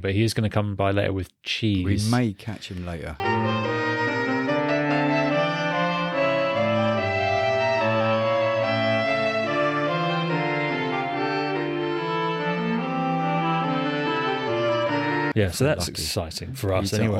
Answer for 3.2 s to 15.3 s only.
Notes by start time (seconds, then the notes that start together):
3.23 A2 F4 A#4
3.45 C5
3.65 A#2 D#4 A#4
4.06 C3 D4
4.27 C4
4.47 D3 D4 D5
4.68 E5
4.89 C4 F5 A5
5.10 E5
5.31 E3 D4 D5 G5
5.72 F3 C5 F5
5.92 D5
6.13 C#3 E4 C#5 E5
6.55 A2 D5 F5
6.77 G5
6.96 G2 G4 E5
7.18 F5
7.38 A#2 G5
7.60 A#5
7.80 A2 E4 C#5 A5
8.00 G5
8.21 A#2 F5
8.42 E5
8.63 A2 C#4 E5 G5
9.04 C#3 A3 F5
9.25 E5
9.46 D3 F4 D5
9.88 E3 C5 F5
10.09 G5
10.30 D3 A#4 F5
10.72 C3 A4
10.92 G4
11.13 D3 G4 A4
11.55 F4 A#4
11.75 A4
11.97 E3 E4
12.39 F3 D4
12.60 A#3
12.80 E3 C4 G4
13.23 D4
13.43 E4
13.64 D3 C4 A4
13.85 D4
14.05 C3 E4
14.27 G4
14.47 A#2 F4 D5
14.68 E4
14.88 D3 D4 A#4
15.10 F4